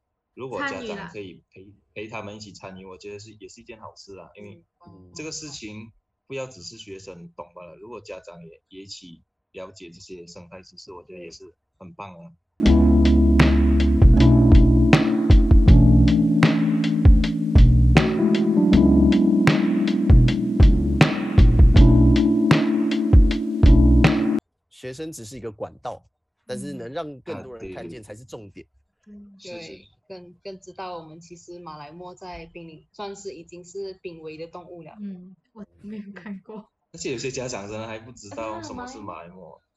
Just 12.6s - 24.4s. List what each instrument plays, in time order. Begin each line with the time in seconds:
12.63 upright bass C#2, tine electric piano G#3 B3, closed hi-hat
12.68 tine electric piano C#4 E4
13.05 closed hi-hat
13.40 finger snap, snare, closed hi-hat
13.80 closed hi-hat
14.02 upright bass B1, kick
14.14 upright bass B1, tine electric piano A3 C#4
14.18 tine electric piano D4 E4, closed hi-hat
14.52 kick, closed hi-hat
14.93 finger snap, snare, closed hi-hat
15.30 kick, closed hi-hat
15.51 kick
15.66 upright bass B1, tine electric piano E3 A3, kick, closed hi-hat
15.70 tine electric piano C#4 D4
16.08 closed hi-hat
16.43 finger snap, snare, closed hi-hat
16.84 closed hi-hat
17.05 upright bass D2, kick
17.24 closed hi-hat
17.55 upright bass B1, kick, closed hi-hat
17.95 tine electric piano A3 F#4, finger snap, snare, closed hi-hat
18.19 tine electric piano G#3 E4
18.35 closed hi-hat
18.57 tine electric piano F#3 D4
18.71 upright bass C#2, tine electric piano G#3 B3, closed hi-hat
18.75 tine electric piano C#4 E4
19.12 closed hi-hat
19.47 finger snap, snare, closed hi-hat
19.88 closed hi-hat
20.10 upright bass B1, kick
20.28 closed hi-hat
20.60 upright bass C#2, kick, closed hi-hat
21.01 finger snap, snare, closed hi-hat
21.38 upright bass A#1, kick, closed hi-hat
21.59 kick
21.74 upright bass B1, tine electric piano A3 C#4, kick, closed hi-hat
21.79 tine electric piano D4 E4
22.16 closed hi-hat
22.51 finger snap, snare, closed hi-hat
22.91 closed hi-hat
23.13 upright bass D2, kick
23.31 closed hi-hat
23.63 upright bass B1, tine electric piano A3 C#4, kick, closed hi-hat
23.68 tine electric piano D4 E4
24.04 finger snap, snare, closed hi-hat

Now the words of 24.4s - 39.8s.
学生只是一个管道，但是嗯能让更啊多人看见才是重点。嗯 是是对，更更知道我们其实马来貘在濒临算是已经是濒危的动物了。嗯，我没有看过，而且有些家长真的还不知道啊什么是马马来貘，